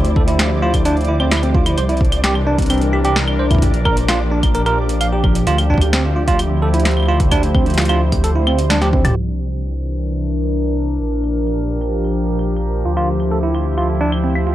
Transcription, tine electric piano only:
0.16 A4
0.28 E4
0.62 F4
0.85 D4
1.08 E4
1.20 C4
1.32 E4
1.43 C4
1.55 F4
1.66 E4
1.78 C5
1.89 E4
2.24 G4
2.47 D4
2.70 C4
2.93 G4
3.05 G4
3.39 C5
3.51 E4
3.85 A#4
4.09 F4
4.32 D4
4.55 A#4
4.66 A#4
5.01 F5
5.12 G4
5.47 F4
5.70 D4
5.93 C4
6.16 F4
6.28 F4
6.62 A4
6.74 E4
7.09 F4
7.32 D4
7.55 C4
7.78 F4
7.89 F4
8.24 A4
8.35 E4
8.47 C4
8.70 D4
8.82 G4
8.93 C4
9.05 G4
12.85 F4
12.97 F4
13.31 A4
13.43 E4
13.78 F4
14.01 D4
14.24 C4
14.47 F4

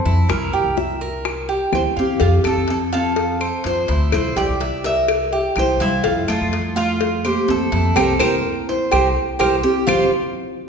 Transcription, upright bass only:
0.06 F2
0.29 C2
0.53 C2
0.64 C2
1.72 D2
1.97 E2
2.21 F2
2.45 F2
2.57 F2
3.65 F2
3.89 D2
4.13 C2
4.36 C2
4.49 C2
5.56 C2
5.81 C2
6.05 F2
6.29 F2
6.41 F2
7.49 F2
7.72 F2
7.97 C2
8.21 C2
8.92 C2
9.40 C2
9.88 F1

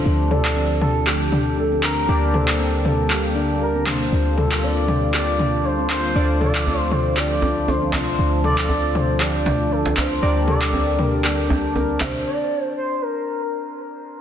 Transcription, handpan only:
0.05 D4
0.31 A4
0.56 C4
0.81 D4
1.07 G4
1.32 D4
1.58 D4
1.72 C4
1.83 D4
2.08 D4
2.34 A4
2.60 C4
2.85 D4
3.10 G4
3.36 D4
3.61 D4
3.75 C4
3.87 D4
4.12 D4
4.38 A4
4.63 C4
4.88 D4
5.14 G4
5.39 D4
5.64 D4
5.79 C4
5.90 D4
6.15 D4
6.40 A4
6.66 C4
6.92 D4
7.17 G4
7.42 D4
7.68 D4
7.82 C4
7.93 D4
8.19 D4
8.44 A4
8.70 C4
8.95 D4
9.21 G4
9.46 D4
9.71 D4
9.85 C4
9.97 D4
10.22 D4
10.48 A4
10.73 C4
10.99 D4
11.24 G4
11.49 D4
11.75 D4
11.89 C4
12.00 D4

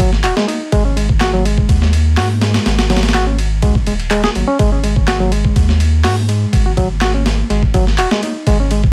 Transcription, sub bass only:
0.00 G#1
0.24 D#1
0.72 G#1
1.69 D#2
2.17 G#2
2.66 G#1
3.62 C#2
3.87 D#1
4.35 G#1
4.59 G#1
5.56 D#2
6.04 G#2
6.53 G#1
7.50 G#1
7.74 G#1
7.97 D#1
8.47 G#1

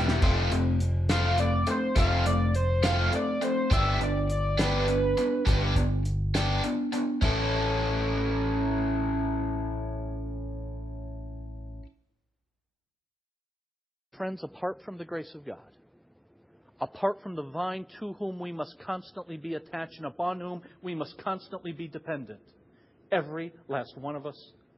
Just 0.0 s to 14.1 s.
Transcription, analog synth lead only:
1.11 F5
1.40 D5
1.70 C5
1.99 F5
2.27 D5
2.55 C5
2.85 F5
3.15 D5
3.44 C5
3.73 E5
4.03 D5
4.31 D5
4.61 B4

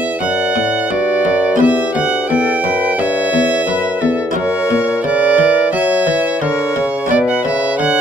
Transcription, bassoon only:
Already playing: E2
0.21 F#2
0.56 A2
0.90 G2
1.25 F#2
1.60 E2
1.95 D2
2.29 E2
2.63 F#2
2.98 G2
3.32 E2
3.66 F#2
4.01 E2
4.36 F#2
4.70 A#2
5.04 C#3
5.38 E3
5.73 F#3
6.07 E3
6.41 D3
6.76 C#3
7.10 B2
7.45 C#3
7.79 D3

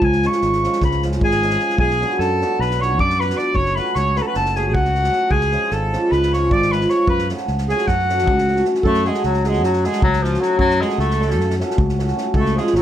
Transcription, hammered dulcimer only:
Already playing: F3 G#3
0.23 F3 G#3 C#4 F4
0.63 F3 G#3 C#4 F4
1.03 F3 G#3 C#4 F4
1.43 F3 G#3 C#4 F4
1.60 F3 G#3 C#4 F4
2.02 F#3 B3 D4 F#4
2.41 F#3 B3 D4 F#4
2.79 F#3 B3 D4 F#4
3.19 F#3 B3 D4 F#4
3.36 F#3 B3 D4 F#4
3.75 F#3 A3 C#4 F#4
4.16 F#3 A3 C#4 F#4
4.56 F#3 A3 C#4 F#4
4.94 F#3 A3 C#4 F#4
5.12 F#3 A3 C#4 F#4
5.52 F3 G#3 C#4 F4
5.93 F3 G#3 C#4 F4
6.33 F3 G#3 C#4 F4
6.72 F3 G#3 C#4 F4
6.90 F3 G#3 C#4 F4
7.30 F#3 A3 C#4 F#4
7.70 F#3 A3 C#4 F#4
8.09 F#3 A3 C#4 F#4
8.47 F#3 A3 C#4 F#4
8.66 F#3 A3 C#4 F#4
9.06 F#3 A3 C#4 F#4
9.45 F#3 A3 C#4 F#4
9.85 F#3 A3 C#4 F#4
10.23 F#3 A3 C#4 F#4
10.40 F#3 A3 C#4 F#4
10.79 F#3 A3 C#4 F#4
11.20 F#3 A3 C#4 F#4
11.60 F#3 A3 C#4 F#4
11.99 F#3 A3 C#4 F#4
12.16 F#3 A3 C#4 F#4
12.55 F3 G#3 C#4 F4

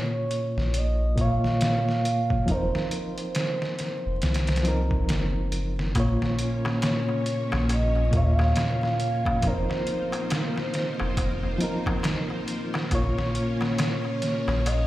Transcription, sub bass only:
0.57 A#1
2.48 F1
4.06 F1
4.23 C2
5.11 F#1
5.96 A#1
7.53 A#1
8.14 D#2
9.43 F1
11.00 F1
12.91 A#1
14.47 A#1

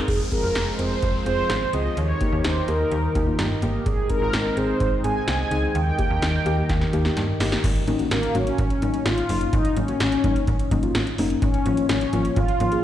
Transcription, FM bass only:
0.08 F1
0.44 F1
0.55 F1
0.79 F1
1.03 F1
1.26 F1
1.50 G#1
1.74 C#2
1.97 D#2
2.33 D#2
2.44 D#2
2.68 D#2
2.92 D#2
3.15 D#2
3.39 G2
3.62 G1
3.86 G#1
4.21 G#1
4.33 G#1
4.57 G#1
4.81 G#1
5.04 G#1
5.28 C2
5.51 C#2
5.75 D#2
6.10 D#2
6.22 D#2
6.46 D#2
6.70 D#2
6.93 D#2
7.17 G2
7.40 G1
7.64 G#1
7.88 G#1
8.11 G#1
8.35 G#1
8.59 G#1
8.82 G#1
9.06 G#1
9.29 F#1
9.53 G#1
9.77 G#1
10.00 G#1
10.24 G#1
10.48 G#1
10.71 G#1
10.95 G#1
11.19 F#1
11.42 G#1
11.66 G#1
11.89 G#1
12.13 G#1
12.37 G#1
12.60 G#1

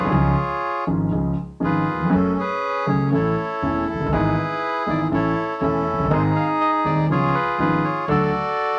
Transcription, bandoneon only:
Already playing: F4 G#4 C#5
1.63 F4 G#4 B4
2.14 C#4 A4
2.39 G#4 B4
2.89 C#5
3.13 E4 A4 C#5
3.89 A4
4.13 E4 G#4 B4
4.90 D5
5.13 E4 A4 C#5
5.62 C#4 E4 A4
6.12 D#4 G#4 C5
6.36 F5
6.61 D#5
6.85 D5
7.11 F4 G#4 C#5
7.35 B4
7.60 B4
7.84 C#5
8.10 F#4 A4 D5

